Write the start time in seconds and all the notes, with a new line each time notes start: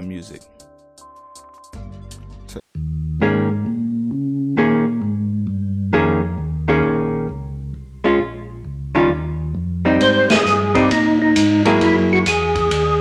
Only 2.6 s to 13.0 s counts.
2.75 D#2
3.20 G#2 D#3 A#3 C#4 G#4
3.66 A#2
4.11 C#3
4.57 A#2 D#3 A#3 C#4 G#4
5.02 G#2
5.47 G2
5.93 F2 D#3 A#3 C#4 G#4
6.38 D#2
6.68 D#3 A#3 C#4 G#4
6.83 A#1
7.29 C#2
7.74 C2
8.04 G#3 C#4 F4
8.19 A#1
8.65 C#2
8.95 D#3 G3 C#4 F4
9.09 D#2
9.55 F2
9.85 G3 C4 D#4
10.00 G#2 C5, kick, ride
10.29 G#2 G#4, snare, ride
10.44 G2, hi-hat pedal
10.75 G3 C4 D#4 G4, kick, ride
10.90 A#2 D#4, kick, ride
11.22 D#4
11.36 G#2, kick, hi-hat pedal, ride
11.65 F#3 A#3 E4 G#4, ride
11.81 F#2 E4, kick, ride
12.13 F#4
12.26 E2 G#4, kick, hi-hat pedal, ride
12.55 kick, ride
12.71 D#2, kick, ride